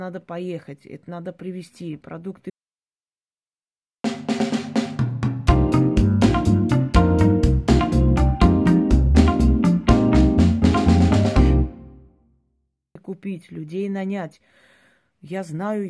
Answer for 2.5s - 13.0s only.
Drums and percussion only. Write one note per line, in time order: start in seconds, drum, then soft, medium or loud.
4.04 snare medium
4.29 snare medium
4.40 snare medium
4.52 snare medium
4.76 snare medium
4.99 mid tom medium
5.23 mid tom medium
5.47 kick loud
5.47 closed hi-hat medium
5.47 high conga medium
5.61 low conga soft
5.72 closed hi-hat medium
5.72 low conga medium
5.96 kick medium
5.96 closed hi-hat medium
5.96 high conga medium
6.10 low conga soft
6.22 snare loud
6.22 closed hi-hat medium
6.22 low conga soft
6.45 closed hi-hat medium
6.45 high conga medium
6.45 low conga medium
6.58 low conga soft
6.69 closed hi-hat medium
6.94 kick loud
6.94 closed hi-hat medium
6.94 high conga medium
7.07 low conga soft
7.19 closed hi-hat medium
7.19 low conga medium
7.43 kick medium
7.43 closed hi-hat medium
7.43 high conga medium
7.55 low conga soft
7.68 snare loud
7.68 closed hi-hat medium
7.68 low conga soft
7.92 closed hi-hat medium
7.92 high conga medium
7.92 low conga medium
8.05 low conga soft
8.17 closed hi-hat medium
8.17 low conga soft
8.41 kick loud
8.41 closed hi-hat medium
8.41 high conga medium
8.66 closed hi-hat medium
8.66 low conga medium
8.90 kick medium
8.90 closed hi-hat medium
8.90 high conga medium
9.03 low conga soft
9.15 snare loud
9.15 closed hi-hat medium
9.15 low conga soft
9.40 closed hi-hat medium
9.40 high conga loud
9.40 low conga medium
9.53 low conga soft
9.65 closed hi-hat medium
9.89 kick loud
9.89 snare medium
9.89 high conga loud
10.13 snare medium
10.13 low conga loud
10.38 snare medium
10.38 high conga loud
10.63 snare medium
10.63 low conga soft
10.76 snare medium
10.76 low conga soft
10.88 snare medium
10.88 high conga loud
10.88 low conga medium
11.00 snare medium
11.00 low conga soft
11.13 snare medium
11.25 snare medium
11.36 kick medium
11.36 crash medium
11.36 high conga medium